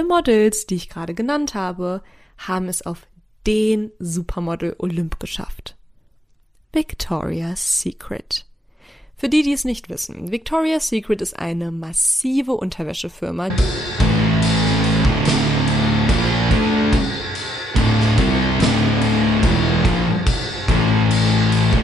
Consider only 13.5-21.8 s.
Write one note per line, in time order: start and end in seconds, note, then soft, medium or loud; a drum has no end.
13.58 kick loud
13.58 crash medium
14.00 15.00 A1 loud
14.00 15.03 A2 medium
14.00 15.04 E3 loud
14.00 15.03 A3 loud
14.00 kick loud
14.00 crash medium
14.42 crash loud
14.66 snare soft
14.84 crash medium
15.05 16.05 D1 loud
15.05 16.08 D2 loud
15.05 16.08 A2 loud
15.05 16.08 D3 loud
15.05 kick loud
15.25 snare loud
15.25 crash medium
15.67 crash medium
16.09 16.48 A#1 loud
16.09 16.50 A#2 medium
16.09 16.50 F3 loud
16.09 16.50 A#3 loud
16.09 kick loud
16.09 crash medium
16.51 16.90 D2 loud
16.51 16.92 D3 loud
16.51 16.92 A3 loud
16.51 16.92 D4 loud
16.51 kick medium
16.51 crash medium
16.93 kick loud
16.93 crash medium
17.35 crash medium
17.76 18.15 D1 medium
17.76 18.17 D2 medium
17.76 18.17 A2 medium
17.76 18.17 D3 loud
17.76 kick loud
17.76 crash medium
18.00 snare soft
18.18 18.57 C2 medium
18.18 18.58 C3 loud
18.18 18.59 G3 medium
18.18 18.59 C4 loud
18.18 kick loud
18.18 crash medium
18.60 19.39 D1 loud
18.60 19.42 D2 medium
18.60 19.42 A2 loud
18.60 19.43 D3 loud
18.60 snare loud
18.60 crash medium
19.01 crash medium
19.43 19.82 E1 loud
19.43 19.84 E2 medium
19.43 19.84 B2 loud
19.43 19.85 E3 loud
19.43 kick loud
19.43 crash medium
19.85 20.04 A#1 loud
19.85 20.05 A#2 loud
19.85 20.05 F3 loud
19.85 kick loud
19.85 crash medium
20.26 kick loud
20.26 crash medium
20.68 21.69 A1 loud
20.68 21.72 A2 loud
20.68 21.73 E3 loud
20.68 21.73 A3 loud
20.68 kick loud
20.68 crash medium
21.11 crash loud
21.52 crash medium
21.73 21.84 D1 medium
21.73 21.84 D2 loud
21.73 21.84 A2 loud
21.73 kick loud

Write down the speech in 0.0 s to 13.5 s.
Models, die ich gerade genannt habe, haben es auf den Supermodel Olymp geschafft. Victoria's Secret. Für die, die es nicht wissen, Victoria's Secret ist eine massive Unterwäschefirma,